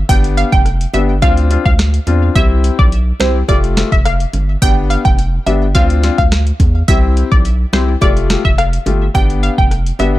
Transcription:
0.09 sub bass G1, grand piano B3 D4 G4, synth pluck G5, kick, closed hi-hat, high bongo
0.24 closed hi-hat
0.37 synth pluck F5, closed hi-hat
0.52 sub bass F1, synth pluck G5, kick
0.65 cross-stick, closed hi-hat
0.81 closed hi-hat
0.94 sub bass G1, grand piano B3 D4 G4, synth pluck E5, closed hi-hat, high bongo, low bongo
1.22 sub bass D2, grand piano C4 D4 F4, synth pluck F5, kick, closed hi-hat, high bongo
1.37 closed hi-hat
1.50 grand piano C4 D4 F4, closed hi-hat, high bongo
1.66 sub bass D2, synth pluck F5, kick
1.79 cross-stick, snare, closed hi-hat
1.94 closed hi-hat
2.07 sub bass E2, grand piano C4 D4 F4, closed hi-hat, low bongo
2.35 sub bass C2, grand piano C4 E4 G4, synth pluck E5, kick, closed hi-hat, high bongo
2.64 closed hi-hat
2.79 sub bass B1, synth pluck D5, kick
2.92 closed hi-hat
3.20 sub bass C2, grand piano C4 E4 G4, synth pluck C5, cross-stick, snare, closed hi-hat, high bongo, low bongo
3.48 sub bass F1, grand piano A3 F4 G4, synth pluck D5, kick, closed hi-hat, high bongo
3.64 closed hi-hat
3.77 grand piano A3 F4 G4, cross-stick, snare, closed hi-hat, high bongo
3.92 sub bass F1, synth pluck E5, kick
4.05 synth pluck F5, cross-stick, closed hi-hat
4.20 closed hi-hat
4.33 sub bass G1, closed hi-hat, low bongo
4.62 sub bass G1, grand piano B3 D4 G4, synth pluck G5, kick, closed hi-hat, high bongo
4.90 synth pluck F5, closed hi-hat
5.05 sub bass F1, synth pluck G5, kick
5.19 closed hi-hat
5.46 sub bass G1, grand piano B3 D4 G4, synth pluck E5, closed hi-hat, high bongo, low bongo
5.75 sub bass D2, grand piano C4 D4 F4, synth pluck F5, kick, closed hi-hat, high bongo
5.90 closed hi-hat
6.03 grand piano C4 D4 F4, snare, closed hi-hat, high bongo
6.18 sub bass D2, synth pluck F5, kick
6.32 cross-stick, snare, closed hi-hat
6.47 closed hi-hat
6.60 sub bass E2, kick, closed hi-hat, low bongo
6.88 sub bass C2, grand piano C4 E4 G4, synth pluck E5, kick, closed hi-hat, high bongo
7.17 closed hi-hat
7.32 sub bass B1, synth pluck D5, kick
7.45 closed hi-hat
7.73 sub bass C2, grand piano C4 E4 G4, synth pluck C5, cross-stick, snare, closed hi-hat, high bongo, low bongo
8.01 sub bass F1, grand piano A3 F4 G4, synth pluck D5, kick, closed hi-hat, high bongo
8.17 closed hi-hat
8.30 grand piano A3 F4 G4, cross-stick, snare, closed hi-hat, high bongo
8.45 sub bass F1, synth pluck E5, kick
8.58 synth pluck F5, cross-stick, closed hi-hat
8.73 closed hi-hat
8.86 sub bass G1, grand piano A3 F4 G4, closed hi-hat, low bongo
9.14 sub bass G1, grand piano B3 D4 G4, synth pluck G5, kick, closed hi-hat, high bongo
9.30 closed hi-hat
9.43 synth pluck F5, closed hi-hat
9.58 sub bass F1, synth pluck G5, kick
9.71 cross-stick, closed hi-hat
9.86 closed hi-hat
9.99 sub bass G1, grand piano B3 D4 G4, synth pluck E5, closed hi-hat, high bongo, low bongo

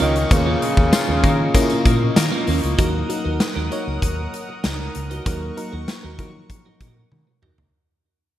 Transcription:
Already playing: fm electric piano A#3 C#4 F4, analog synth pad A#4 C#6
0.00 fingered electric bass C#2, tenor saxophone D#3, overdriven electric guitar F3 A#3, clean electric guitar C#4 F4 A#4, analog synth pad D#5, closed hi-hat
0.15 muted clean electric guitar stroke, closed hi-hat
0.30 fingered electric bass D#2, overdriven electric guitar A#2 F3, tenor saxophone C#3, fm electric piano A#3 B3 F4, muted clean electric guitar stroke, kick, closed hi-hat
0.34 overdriven electric guitar A#3, fm electric piano C#4
0.46 clean electric guitar C#4 F4 A#4
0.62 clean electric guitar C#4 F4 A#4, closed hi-hat
0.77 fingered electric bass D#2, muted clean electric guitar stroke, kick
0.92 clean electric guitar F4, muted clean electric guitar stroke, snare, closed hi-hat, tambourine
1.08 fingered electric bass D#2, clean electric guitar C#4 F4 A#4
1.23 fingered electric bass D#3, clean electric guitar A#3 C#4 F4 A#4, kick, closed hi-hat
1.39 muted clean electric guitar stroke
1.54 overdriven electric guitar A#2 F3 A#3, fm electric piano A#3 C#4 E4, clean electric guitar A#3, muted clean electric guitar stroke, kick, closed hi-hat
1.62 fm electric piano F4
1.70 clean electric guitar C#4 F4 A#4, closed hi-hat
1.85 fingered electric bass A#2, clean electric guitar A#3 C#4 F4 A#4, kick, closed hi-hat
2.01 muted clean electric guitar stroke
2.16 fingered electric bass D#3, clean electric guitar A#3, muted clean electric guitar stroke, snare, closed hi-hat, tambourine
2.31 clean electric guitar C#4 F4 A#4
2.47 fingered electric bass D#2, overdriven electric guitar F3 A#3, clean electric guitar C#4 F4 A#4, open hi-hat
2.63 fingered electric bass C#2, muted clean electric guitar stroke, closed hi-hat
2.78 fingered electric bass D#2, fm electric piano F#3 A#3 D#4 A#4, clean electric guitar D#4 F#4 A#4, analog synth pad A#4 F#5 D#6, kick, closed hi-hat
2.94 muted clean electric guitar stroke
3.09 fm electric piano F#3 A#3 D#4 A#4, muted clean electric guitar stroke, closed hi-hat
3.24 fingered electric bass D#2, clean electric guitar D#4 F#4 A#4
3.40 muted clean electric guitar stroke, snare, closed hi-hat
3.56 fingered electric bass D#2, clean electric guitar D#4 F#4 A#4
3.71 fm electric piano F#3 A#3 D#4 C#5, clean electric guitar D#4 F#4 A#4, closed hi-hat
3.87 fingered electric bass C#2, muted clean electric guitar stroke
4.02 fingered electric bass D#2, muted clean electric guitar stroke, kick, closed hi-hat
4.18 muted clean electric guitar stroke
4.34 closed hi-hat
4.49 muted clean electric guitar stroke
4.64 fingered electric bass C#2, clean electric guitar D#4 F#4 A#4, snare, closed hi-hat
4.79 muted clean electric guitar stroke
4.95 fingered electric bass C#2, muted clean electric guitar stroke, closed hi-hat
5.10 clean electric guitar D#4 F#4 A#4, closed hi-hat
5.25 fingered electric bass D#2, fm electric piano F#3 A#3 D#4 A#4, clean electric guitar D#4 F#4 A#4, analog synth pad C#6, kick, closed hi-hat
5.41 muted clean electric guitar stroke
5.56 fm electric piano F#3 A#3 D#4 A#4, muted clean electric guitar stroke, closed hi-hat
5.72 fingered electric bass D#2, clean electric guitar D#4 F#4 A#4
5.88 muted clean electric guitar stroke, snare, closed hi-hat
6.03 fingered electric bass D#2, clean electric guitar D#4 F#4 A#4
6.19 fingered electric bass D#3, fm electric piano F3 A#3 D#4 A#4, clean electric guitar D#4 F#4 A#4, kick, closed hi-hat
6.25 fm electric piano F#3
6.34 muted clean electric guitar stroke
6.50 muted clean electric guitar stroke, kick, closed hi-hat
6.65 clean electric guitar D#4 F#4 A#4
6.81 fingered electric bass A#2, clean electric guitar D#4 F#4 A#4, kick, closed hi-hat
6.96 muted clean electric guitar stroke
7.12 fingered electric bass D#3, high tom
7.27 muted clean electric guitar stroke
7.42 fingered electric bass D#2, clean electric guitar D#4 F#4 A#4, mid tom
7.58 fingered electric bass C#2, muted clean electric guitar stroke, floor tom

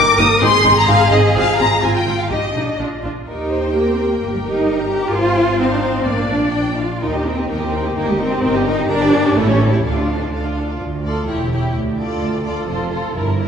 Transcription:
Already playing: cello section A#4, violin section D6
0.18 double bass section G1, viola section A#3 D#4, violin section D#6
0.41 double bass section G#1, viola section C4 D#4, cello section G#4, violin section C6
0.64 double bass section G#1, viola section C4 D#4
0.76 violin section A#5
0.87 double bass section G#1, viola section C4 D#4, violin section F5
1.10 double bass section G#1, viola section C4 D#4, violin section D#5
1.34 double bass section G#1, viola section C4 F4, violin section F5
1.58 double bass section G#1, viola section C4 F4, violin section A#5
1.82 double bass section G#1, viola section C4 F4, cello section F4, violin section G#5
1.94 violin section G5
2.06 double bass section G#1, viola section C4 F4
2.18 violin section F5
2.30 double bass section A#1, viola section D#4 G4, cello section G4, violin section D#5
2.54 double bass section A#1, cello section D4, viola section D#4 G4
2.79 double bass section A#1, viola section D4 F4
3.03 double bass section A#1, viola section D4 F4, cello section F4
3.26 double bass section D#2, cello section D#4, viola section G4, violin section A#4 G5
3.50 violin section C5
3.74 cello section A#3, violin section A#4
3.87 cello section C4
4.10 cello section A#3
4.20 double bass section G1, cello section A#3, viola section G4, violin section A#4
4.33 cello section G3
4.44 cello section D#4
4.68 violin section A#5
4.90 cello section G4
5.12 double bass section G#1, cello section F4, viola section F4, violin section C5 G#5
5.59 cello section C4, viola section D#4, violin section C5 F5
5.72 cello section D4
5.82 cello section C4
6.05 double bass section A#1, cello section A#3, viola section D4, violin section D5 F5
6.29 cello section D4
6.53 violin section G5
6.77 cello section F4, violin section F5
7.02 double bass section D#2, cello section D#4, viola section D#4, violin section A#4 G5
7.13 violin section G4 D#5, viola section G4
7.25 cello section C4, viola section D#4, violin section A#4 G5
7.37 viola section G4, violin section G4 D#5
7.49 double bass section D#2, cello section A#3, viola section D#4, violin section A#4 G5
7.61 cello section C4, viola section G4, violin section G4 D#5
7.72 viola section D#4, violin section A#4 G5
7.84 cello section A#3, viola section G4, violin section G4 D#5
7.95 double bass section G1, cello section A#3, viola section D#4, violin section A#4 G5
8.08 cello section G3, viola section G4, violin section G4 D#5
8.19 cello section C4, viola section D#4, violin section A#4 G5
8.31 viola section G4, violin section G4 D#5
8.43 double bass section G1, viola section D#4, violin section A#4 G5
8.54 violin section G4 D#5, viola section G4
8.65 viola section D#4, cello section D#4, violin section A#4 G5
8.76 violin section G4 D#5, viola section G4
8.88 double bass section G1, cello section D4, viola section D4, violin section A#4 A#5
9.00 viola section G4, violin section D5 G5
9.12 viola section D4, violin section A#4 A#5
9.24 viola section G4, violin section D5 G5
9.36 double bass section A1, cello section A3, viola section E4, violin section A4 C#5
9.48 cello section C#4, viola section G4, violin section C#5 E5
9.59 viola section E4, violin section A4 C#5
9.72 cello section E4, viola section G4, violin section C#5 E5
9.83 double bass section D2, cello section D4, viola section D4, violin section A4 F5
9.95 violin section F4 D5, viola section F4
10.08 viola section D4, violin section A4 F5
10.20 viola section F4, violin section F4 D5
10.32 double bass section D2, viola section D4, violin section A4 F5
10.44 viola section F4, violin section F4 D5
10.57 viola section D4, violin section A4 F5
10.68 viola section F4, violin section F4 D5
10.80 cello section D2, double bass section D2
11.04 viola section F4, violin section A4 D5
11.27 double bass section E1, cello section E2, viola section E4, violin section G4 C#5
11.51 viola section E4, violin section G4 C#5
11.74 cello section D2, double bass section D2
11.98 viola section F4, violin section A4 D5
12.21 cello section D2, double bass section D2
12.45 viola section F4, violin section A4 D5
12.68 double bass section F1, cello section F2, viola section F4, violin section A4 C5
12.91 viola section F4, violin section A4 C5
13.14 double bass section G1, cello section G2, viola section E4, violin section A#4
13.38 viola section E4, violin section A#4

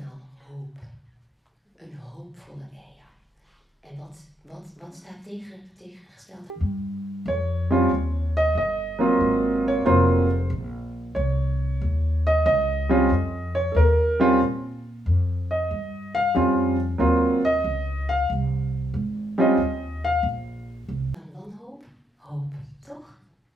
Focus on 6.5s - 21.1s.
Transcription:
6.61 upright bass G2
7.26 upright bass F2, grand piano C#5
7.70 grand piano G3 C4 C#4 F4
7.91 upright bass D#2
8.37 grand piano D#5
8.55 upright bass G1, grand piano D#5
8.99 grand piano F#3 A#3 C4 F4
9.21 upright bass G#1
9.68 grand piano C#5
9.85 upright bass F1, grand piano F#3 A#3 C4 F4 C5
10.50 upright bass A#1
11.15 upright bass C2, grand piano C#5
11.81 upright bass D#2
12.27 grand piano D#5
12.46 upright bass C#2, grand piano D#5
12.89 grand piano G3 C4 C#4 F4
13.10 upright bass F2
13.55 grand piano C#5
13.72 upright bass D#2, grand piano A4
13.76 grand piano A#4
14.20 grand piano G3 C4 C#4 F4
14.40 upright bass A#2
15.06 upright bass F2
15.51 grand piano D#5
15.71 upright bass G2
16.15 grand piano F5
16.35 upright bass F2, grand piano G3 C4 C#4 F4
16.98 upright bass D#2, grand piano F#3 A#3 C4 F4
17.45 grand piano D#5
17.64 upright bass C#2
18.09 grand piano F5
18.30 upright bass C2
18.94 upright bass G#1
19.38 grand piano G3 C4 C#4 F4 D#5
19.57 upright bass D#2
20.04 grand piano F5
20.23 upright bass A#1
20.88 upright bass C2

